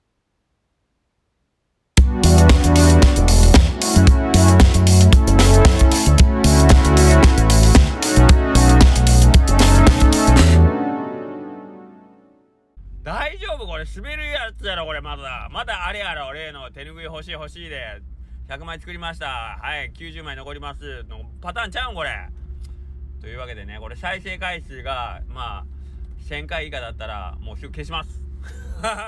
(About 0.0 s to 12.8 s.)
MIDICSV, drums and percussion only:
0, 0, Header, 1, 2, 480
1, 0, Start_track
1, 0, Tempo, 526316
1, 1798, Time_signature, 4, 2, 24, 8
1, 11644, End_track
2, 0, Start_track
2, 0, Title_t, "Drums"
2, 1798, Note_on_c, 9, 42, 82
2, 1802, Note_on_c, 9, 36, 125
2, 1889, Note_off_c, 9, 42, 0
2, 1893, Note_off_c, 9, 36, 0
2, 2038, Note_on_c, 9, 46, 104
2, 2130, Note_off_c, 9, 46, 0
2, 2171, Note_on_c, 9, 42, 53
2, 2262, Note_off_c, 9, 42, 0
2, 2275, Note_on_c, 9, 38, 121
2, 2275, Note_on_c, 9, 42, 81
2, 2279, Note_on_c, 9, 36, 127
2, 2366, Note_off_c, 9, 38, 0
2, 2366, Note_off_c, 9, 42, 0
2, 2370, Note_off_c, 9, 36, 0
2, 2406, Note_on_c, 9, 42, 64
2, 2497, Note_off_c, 9, 42, 0
2, 2514, Note_on_c, 9, 46, 111
2, 2605, Note_off_c, 9, 46, 0
2, 2643, Note_on_c, 9, 42, 66
2, 2734, Note_off_c, 9, 42, 0
2, 2755, Note_on_c, 9, 38, 59
2, 2757, Note_on_c, 9, 42, 86
2, 2760, Note_on_c, 9, 36, 113
2, 2846, Note_off_c, 9, 38, 0
2, 2848, Note_off_c, 9, 42, 0
2, 2851, Note_off_c, 9, 36, 0
2, 2883, Note_on_c, 9, 42, 54
2, 2974, Note_off_c, 9, 42, 0
2, 2993, Note_on_c, 9, 46, 106
2, 3084, Note_off_c, 9, 46, 0
2, 3129, Note_on_c, 9, 46, 75
2, 3220, Note_off_c, 9, 46, 0
2, 3229, Note_on_c, 9, 38, 111
2, 3236, Note_on_c, 9, 42, 88
2, 3245, Note_on_c, 9, 36, 109
2, 3321, Note_off_c, 9, 38, 0
2, 3327, Note_off_c, 9, 42, 0
2, 3336, Note_off_c, 9, 36, 0
2, 3480, Note_on_c, 9, 46, 117
2, 3572, Note_off_c, 9, 46, 0
2, 3610, Note_on_c, 9, 42, 58
2, 3701, Note_off_c, 9, 42, 0
2, 3713, Note_on_c, 9, 36, 127
2, 3715, Note_on_c, 9, 42, 76
2, 3804, Note_off_c, 9, 36, 0
2, 3807, Note_off_c, 9, 42, 0
2, 3958, Note_on_c, 9, 46, 117
2, 4049, Note_off_c, 9, 46, 0
2, 4089, Note_on_c, 9, 42, 56
2, 4180, Note_off_c, 9, 42, 0
2, 4193, Note_on_c, 9, 38, 120
2, 4196, Note_on_c, 9, 42, 86
2, 4203, Note_on_c, 9, 36, 126
2, 4284, Note_off_c, 9, 38, 0
2, 4287, Note_off_c, 9, 42, 0
2, 4295, Note_off_c, 9, 36, 0
2, 4324, Note_on_c, 9, 42, 63
2, 4415, Note_off_c, 9, 42, 0
2, 4440, Note_on_c, 9, 46, 114
2, 4531, Note_off_c, 9, 46, 0
2, 4567, Note_on_c, 9, 42, 73
2, 4658, Note_off_c, 9, 42, 0
2, 4675, Note_on_c, 9, 36, 109
2, 4678, Note_on_c, 9, 42, 95
2, 4766, Note_off_c, 9, 36, 0
2, 4769, Note_off_c, 9, 42, 0
2, 4810, Note_on_c, 9, 42, 54
2, 4901, Note_off_c, 9, 42, 0
2, 4915, Note_on_c, 9, 38, 70
2, 4919, Note_on_c, 9, 46, 108
2, 5006, Note_off_c, 9, 38, 0
2, 5010, Note_off_c, 9, 46, 0
2, 5051, Note_on_c, 9, 42, 60
2, 5142, Note_off_c, 9, 42, 0
2, 5151, Note_on_c, 9, 46, 79
2, 5152, Note_on_c, 9, 38, 110
2, 5153, Note_on_c, 9, 36, 127
2, 5242, Note_off_c, 9, 46, 0
2, 5244, Note_off_c, 9, 36, 0
2, 5244, Note_off_c, 9, 38, 0
2, 5282, Note_on_c, 9, 42, 55
2, 5297, Note_on_c, 9, 36, 61
2, 5374, Note_off_c, 9, 42, 0
2, 5388, Note_off_c, 9, 36, 0
2, 5395, Note_on_c, 9, 46, 113
2, 5486, Note_off_c, 9, 46, 0
2, 5529, Note_on_c, 9, 42, 60
2, 5620, Note_off_c, 9, 42, 0
2, 5638, Note_on_c, 9, 42, 75
2, 5651, Note_on_c, 9, 36, 125
2, 5729, Note_off_c, 9, 42, 0
2, 5742, Note_off_c, 9, 36, 0
2, 5875, Note_on_c, 9, 46, 115
2, 5966, Note_off_c, 9, 46, 0
2, 6017, Note_on_c, 9, 42, 56
2, 6103, Note_off_c, 9, 42, 0
2, 6103, Note_on_c, 9, 42, 78
2, 6112, Note_on_c, 9, 38, 114
2, 6123, Note_on_c, 9, 36, 127
2, 6194, Note_off_c, 9, 42, 0
2, 6203, Note_off_c, 9, 38, 0
2, 6214, Note_off_c, 9, 36, 0
2, 6244, Note_on_c, 9, 42, 72
2, 6335, Note_off_c, 9, 42, 0
2, 6356, Note_on_c, 9, 46, 118
2, 6448, Note_off_c, 9, 46, 0
2, 6484, Note_on_c, 9, 42, 60
2, 6576, Note_off_c, 9, 42, 0
2, 6591, Note_on_c, 9, 38, 67
2, 6601, Note_on_c, 9, 42, 94
2, 6602, Note_on_c, 9, 36, 113
2, 6682, Note_off_c, 9, 38, 0
2, 6692, Note_off_c, 9, 42, 0
2, 6693, Note_off_c, 9, 36, 0
2, 6727, Note_on_c, 9, 42, 52
2, 6818, Note_off_c, 9, 42, 0
2, 6838, Note_on_c, 9, 46, 126
2, 6930, Note_off_c, 9, 46, 0
2, 6960, Note_on_c, 9, 46, 85
2, 7052, Note_off_c, 9, 46, 0
2, 7067, Note_on_c, 9, 38, 127
2, 7069, Note_on_c, 9, 42, 83
2, 7077, Note_on_c, 9, 36, 116
2, 7158, Note_off_c, 9, 38, 0
2, 7160, Note_off_c, 9, 42, 0
2, 7168, Note_off_c, 9, 36, 0
2, 7319, Note_on_c, 9, 46, 110
2, 7410, Note_off_c, 9, 46, 0
2, 7444, Note_on_c, 9, 42, 51
2, 7536, Note_off_c, 9, 42, 0
2, 7561, Note_on_c, 9, 42, 89
2, 7564, Note_on_c, 9, 36, 124
2, 7652, Note_off_c, 9, 42, 0
2, 7655, Note_off_c, 9, 36, 0
2, 7800, Note_on_c, 9, 46, 120
2, 7891, Note_off_c, 9, 46, 0
2, 7929, Note_on_c, 9, 42, 59
2, 8020, Note_off_c, 9, 42, 0
2, 8032, Note_on_c, 9, 38, 117
2, 8035, Note_on_c, 9, 42, 79
2, 8042, Note_on_c, 9, 36, 122
2, 8123, Note_off_c, 9, 38, 0
2, 8126, Note_off_c, 9, 42, 0
2, 8133, Note_off_c, 9, 36, 0
2, 8168, Note_on_c, 9, 42, 69
2, 8259, Note_off_c, 9, 42, 0
2, 8270, Note_on_c, 9, 46, 120
2, 8361, Note_off_c, 9, 46, 0
2, 8406, Note_on_c, 9, 42, 64
2, 8497, Note_off_c, 9, 42, 0
2, 8517, Note_on_c, 9, 42, 95
2, 8522, Note_on_c, 9, 36, 122
2, 8608, Note_off_c, 9, 42, 0
2, 8613, Note_off_c, 9, 36, 0
2, 8642, Note_on_c, 9, 42, 57
2, 8733, Note_off_c, 9, 42, 0
2, 8747, Note_on_c, 9, 46, 112
2, 8758, Note_on_c, 9, 38, 65
2, 8838, Note_off_c, 9, 46, 0
2, 8849, Note_off_c, 9, 38, 0
2, 8892, Note_on_c, 9, 42, 53
2, 8984, Note_off_c, 9, 42, 0
2, 8998, Note_on_c, 9, 38, 97
2, 9003, Note_on_c, 9, 36, 122
2, 9008, Note_on_c, 9, 46, 64
2, 9090, Note_off_c, 9, 38, 0
2, 9094, Note_off_c, 9, 36, 0
2, 9099, Note_off_c, 9, 46, 0
2, 9122, Note_on_c, 9, 42, 59
2, 9133, Note_on_c, 9, 36, 63
2, 9213, Note_off_c, 9, 42, 0
2, 9225, Note_off_c, 9, 36, 0
2, 9235, Note_on_c, 9, 46, 116
2, 9326, Note_off_c, 9, 46, 0
2, 9368, Note_on_c, 9, 42, 50
2, 9460, Note_off_c, 9, 42, 0
2, 9477, Note_on_c, 9, 38, 106
2, 9477, Note_on_c, 9, 53, 89
2, 9568, Note_off_c, 9, 38, 0
2, 9568, Note_off_c, 9, 53, 0
2, 11644, End_track
0, 0, End_of_file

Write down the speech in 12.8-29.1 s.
大丈夫これ滑るやつやろこれまだ。まだあれやろ例の手拭い欲しい欲しいで。100枚作りました。はい、90枚残ります。のパターンちゃうんこれ。というわけでね、これ再生回数が、まあ、1000回以下だったら、もう消します。